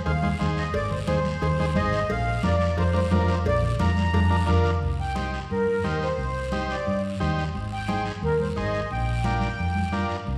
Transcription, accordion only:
0.06 0.38 F5 loud
0.58 0.74 D#5 medium
0.75 0.90 D5 loud
0.91 0.99 C5 medium
1.08 1.78 C5 medium
1.76 2.11 D#5 medium
2.11 2.42 F5 loud
2.45 2.76 D5 medium
2.79 2.95 C5 medium
2.96 3.12 C5 medium
3.14 3.29 A#4 medium
3.31 3.38 C5 medium
3.47 3.63 D5 loud
3.65 3.72 D5 medium
3.82 4.45 A#5 loud
5.00 5.31 G5 medium
5.52 5.99 A#4 medium
6.04 6.67 C5 medium
6.71 7.02 D5 medium
7.73 8.04 G5 loud
8.24 8.40 A#4 medium
8.41 8.49 C5 medium
8.58 8.93 D#5 medium
8.92 10.07 G5 medium

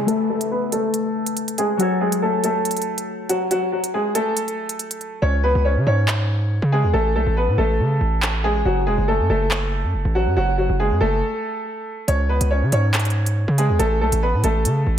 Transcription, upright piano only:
0.08 0.26 A3 medium
0.08 0.25 A4 medium
0.30 0.48 A3 medium
0.30 0.47 A4 medium
0.51 0.69 B3 medium
0.51 0.69 B4 medium
0.72 1.54 A3 medium
0.72 1.54 A4 medium
1.58 1.76 G#3 medium
1.58 1.76 G#4 medium
1.80 1.98 F#3 medium
1.80 1.97 F#4 medium
2.01 2.19 G#3 medium
2.01 2.18 G#4 medium
2.22 2.40 A3 medium
2.22 2.40 A4 medium
2.44 3.26 A3 medium
2.44 3.26 A4 medium
3.29 3.47 F#3 medium
3.29 3.47 F#4 medium
3.51 3.69 F#3 medium
3.51 3.68 F#4 medium
3.72 3.90 F#3 medium
3.72 3.90 F#4 medium
3.94 4.12 G#3 medium
3.94 4.12 G#4 medium
4.15 5.19 A3 medium
4.15 5.18 A4 medium
5.22 5.40 C#4 medium
5.22 5.40 C#5 medium
5.43 5.62 B3 medium
5.43 5.61 B4 medium
5.65 5.83 C#4 medium
5.65 5.83 C#5 medium
5.87 6.69 C#4 medium
5.87 6.69 C#5 medium
6.72 6.90 G#3 medium
6.72 6.90 G#4 medium
6.93 7.12 A3 medium
6.93 7.11 A4 medium
7.16 7.34 A3 medium
7.16 7.33 A4 medium
7.37 7.55 B3 medium
7.37 7.54 B4 medium
7.58 8.40 A3 medium
7.58 8.40 A4 medium
8.44 8.62 G#3 medium
8.44 8.62 G#4 medium
8.66 8.83 F#3 medium
8.66 8.83 F#4 medium
8.87 9.05 G#3 medium
8.87 9.04 G#4 medium
9.08 9.26 A3 medium
9.08 9.26 A4 medium
9.30 10.12 A3 medium
9.30 10.11 A4 medium
10.15 10.33 F#3 medium
10.15 10.33 F#4 medium
10.37 10.55 F#3 medium
10.37 10.54 F#4 loud
10.58 10.76 F#3 medium
10.58 10.76 F#4 medium
10.80 10.98 G#3 medium
10.80 10.97 G#4 medium
11.01 12.04 A3 medium
11.01 12.04 A4 medium
12.08 12.26 C#4 medium
12.08 12.26 C#5 medium
12.29 12.47 B3 medium
12.29 12.47 B4 medium
12.51 12.69 C#4 medium
12.51 12.68 C#5 medium
12.73 13.55 C#4 medium
12.73 13.54 C#5 medium
13.58 13.76 G#3 medium
13.58 13.76 G#4 medium
13.79 13.97 A3 medium
13.79 13.97 A4 medium
14.01 14.19 A3 medium
14.01 14.19 A4 medium
14.23 14.41 B3 medium
14.23 14.40 B4 medium
14.44 14.99 A3 medium
14.44 14.99 A4 medium

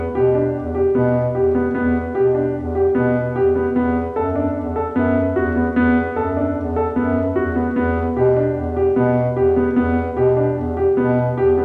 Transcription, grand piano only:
0.15 0.25 G4 medium
0.35 0.56 D4 medium
0.75 0.85 G4 medium
0.95 1.16 B3 medium
1.35 1.45 G4 medium
1.55 1.65 B3 medium
1.75 1.95 B3 medium
2.15 2.25 G4 medium
2.35 2.56 D4 medium
2.75 2.85 G4 medium
2.95 3.16 B3 medium
3.36 3.46 G4 medium
3.55 3.66 B3 medium
3.76 3.96 B3 medium
4.16 4.26 A4 medium
4.36 4.56 D4 medium
4.76 4.86 A4 medium
4.96 5.16 B3 medium
5.36 5.46 F#4 medium
5.56 5.66 B3 medium
5.76 5.97 B3 medium
6.16 6.27 A4 medium
6.37 6.57 D4 medium
6.76 6.87 A4 medium
6.96 7.17 B3 medium
7.36 7.46 F#4 medium
7.56 7.66 B3 medium
7.76 7.97 B3 medium
8.17 8.27 G4 medium
8.37 8.57 D4 medium
8.77 8.87 G4 medium
8.96 9.17 B3 medium
9.37 9.47 G4 medium
9.56 9.67 B3 medium
9.76 9.97 B3 medium
10.17 10.27 G4 medium
10.37 10.58 D4 medium
10.77 10.87 G4 medium
10.97 11.18 B3 medium
11.37 11.48 G4 medium
11.58 11.64 B3 medium

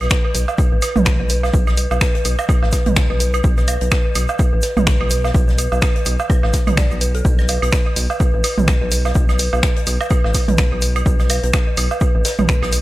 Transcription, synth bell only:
0.01 0.05 B4 medium
0.25 0.29 B4 medium
0.35 0.40 B4 medium
0.49 0.51 B4 medium
0.59 0.64 B4 medium
0.72 0.76 B4 medium
0.82 0.85 B4 medium
0.96 1.00 B4 medium
1.06 1.12 B4 medium
1.20 1.22 B4 medium
1.30 1.35 B4 medium
1.43 1.47 B4 medium
1.54 1.57 B4 medium
1.67 1.71 B4 medium
1.78 1.83 B4 medium
1.91 1.94 B4 medium
2.01 2.07 B4 medium
2.15 2.19 B4 medium
2.25 2.28 B4 medium
2.39 2.43 B4 medium
2.49 2.54 B4 medium
2.62 2.65 B4 medium
2.73 2.78 B4 medium
2.86 2.90 B4 medium
2.96 3.00 B4 medium
3.10 3.14 B4 medium
3.20 3.26 B4 medium
3.34 3.36 B4 medium
3.44 3.49 B4 medium
3.58 3.62 B4 medium
3.68 3.71 B4 medium
3.82 3.86 B4 medium
3.92 3.97 B4 medium
4.05 4.08 B4 medium
4.15 4.21 B4 medium
4.29 4.33 B4 medium
4.39 4.42 B4 medium
4.53 4.57 B4 medium
4.63 4.68 B4 medium
4.77 4.79 B4 medium
4.87 4.92 B4 medium
5.00 5.05 B4 medium
5.11 5.14 B4 medium
5.24 5.28 B4 medium
5.34 5.40 B4 medium
5.48 5.50 B4 medium
5.58 5.64 B4 medium
5.72 5.76 B4 medium
5.96 6.00 B4 medium
6.06 6.11 B4 medium
6.19 6.22 B4 medium
6.30 6.35 B4 medium
6.43 6.47 B4 medium
6.67 6.70 B4 medium
6.77 6.83 D5 loud
7.01 7.04 B4 medium
7.15 7.19 A4 medium
7.25 7.30 B4 medium
7.39 7.41 B4 medium
7.49 7.54 B4 medium
7.62 7.66 B4 medium
7.86 7.90 B4 medium
7.96 8.02 B4 medium
8.10 8.12 B4 medium
8.20 8.26 B4 medium
8.34 8.38 B4 medium
8.44 8.47 B4 medium
8.58 8.62 B4 medium
8.68 8.73 B4 medium
8.81 8.84 B4 medium
8.92 8.97 B4 medium
9.05 9.09 B4 medium
9.15 9.19 B4 medium
9.29 9.33 B4 medium
9.39 9.45 B4 medium
9.53 9.55 B4 medium
9.63 9.69 B4 medium
9.77 9.81 B4 medium
9.87 9.90 B4 medium
10.01 10.05 B4 medium
10.11 10.16 B4 medium
10.24 10.27 B4 medium
10.34 10.40 B4 medium
10.48 10.52 B4 medium
10.58 10.62 B4 medium
10.72 10.76 B4 medium
10.82 10.88 B4 medium
10.96 10.98 B4 medium
11.06 11.11 B4 medium
11.20 11.24 B4 medium
11.30 11.33 B4 medium
11.44 11.48 B4 medium
11.54 11.59 B4 medium
11.67 11.70 B4 medium
11.78 11.83 B4 medium
11.91 11.95 B4 medium
12.01 12.04 B4 medium
12.15 12.19 B4 medium
12.25 12.30 B4 medium
12.39 12.41 B4 medium
12.49 12.54 B4 medium
12.63 12.66 B4 medium
12.73 12.76 B4 medium

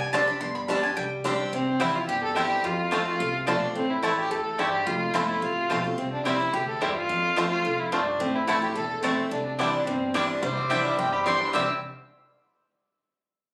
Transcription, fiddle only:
1.54 1.83 C4 loud
1.81 1.97 E4 loud
1.96 2.08 F4 loud
2.09 2.22 G4 loud
2.24 2.36 A4 loud
2.37 2.66 G4 loud
2.65 3.07 F4 loud
3.07 3.45 F4 loud
3.48 3.74 D4 loud
3.76 3.92 C4 loud
3.90 4.03 E4 loud
4.03 4.17 E4 medium
4.18 4.33 G4 loud
4.32 4.60 A4 loud
4.59 4.88 G4 loud
4.86 5.16 F4 loud
5.14 5.28 E4 loud
5.29 5.41 E4 medium
5.43 5.82 F4 loud
5.98 6.12 C4 medium
6.13 6.25 D4 medium
6.26 6.55 E4 medium
6.54 6.68 G4 loud
6.68 6.83 A4 medium
6.82 6.95 G4 medium
6.96 7.48 F4 loud
7.52 7.81 F4 loud
7.80 7.92 E4 medium
7.93 8.22 D4 medium
8.21 8.37 C4 loud
8.35 8.47 E4 medium
8.48 8.62 E4 medium
8.63 8.75 G4 medium
8.75 9.01 A4 loud
9.03 9.29 C4 medium
9.32 9.45 D4 medium
9.46 9.58 D4 medium
9.59 9.85 D4 medium
9.87 10.27 C4 medium
10.43 10.72 C5 medium
10.70 10.97 E5 medium
10.98 11.14 G5 loud
11.13 11.25 B5 medium
11.26 11.46 C6 loud
11.54 11.68 E6 medium

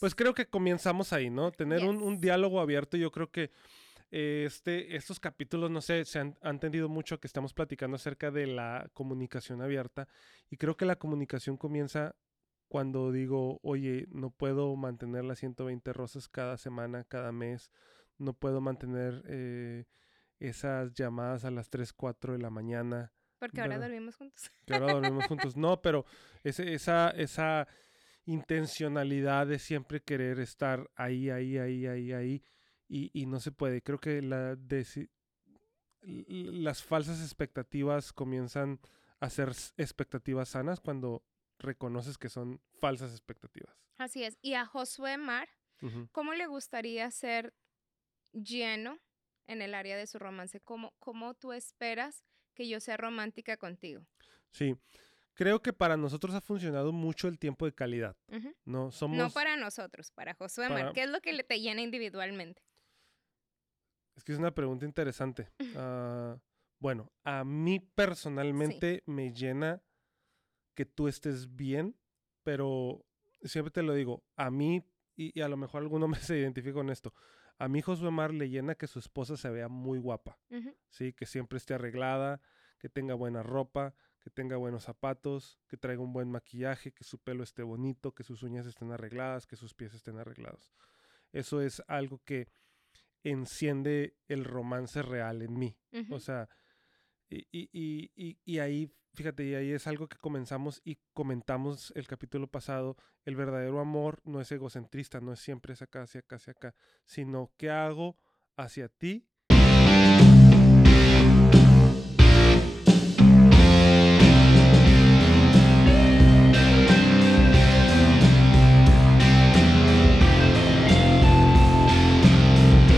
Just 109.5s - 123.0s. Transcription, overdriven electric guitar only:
109.51 109.84 C3 medium
109.51 109.84 G3 loud
109.51 109.85 C4 loud
109.86 110.18 G3 medium
109.86 110.18 D4 loud
109.86 110.18 G4 medium
110.19 110.46 C3 medium
110.19 110.46 G3 medium
110.52 110.79 C3 medium
110.52 110.79 G3 medium
110.85 111.18 C3 loud
110.85 111.18 G3 medium
110.85 111.18 C4 loud
111.19 111.46 C3 medium
111.19 111.46 G3 medium
111.53 111.79 C3 medium
111.53 111.79 G3 medium
112.19 112.52 A#2 loud
112.19 112.52 F3 loud
112.19 112.52 A#3 loud
113.19 113.46 C3 medium
113.19 113.46 G3 medium
113.52 114.18 F3 loud
113.52 114.18 C4 loud
113.52 114.19 F4 loud
114.19 114.83 C3 medium
114.19 114.84 G3 medium
114.19 114.85 C4 medium
114.84 116.50 C3 medium
114.84 116.51 G3 medium
114.84 116.53 C4 medium
116.53 116.85 C3 medium
116.53 116.85 G3 medium
116.53 116.88 C4 medium
116.86 117.51 C3 medium
116.86 117.52 G3 medium
116.86 117.54 C4 medium
117.52 119.18 C3 medium
117.52 119.19 G3 medium
117.52 119.19 C4 medium
119.20 119.52 C3 medium
119.20 119.52 G3 medium
119.20 119.55 C4 medium
119.53 120.19 C3 medium
119.53 120.20 G3 medium
119.53 122.98 C4 medium
120.19 121.86 F2 medium
120.19 121.87 C3 medium
120.19 121.87 F3 medium
121.88 122.20 F2 medium
121.88 122.21 C3 medium
121.88 122.20 F3 medium
122.21 122.87 F2 medium
122.21 122.88 C3 medium
122.21 122.88 F3 medium
122.88 122.98 F2 medium
122.88 122.98 C3 medium
122.88 122.98 F3 medium

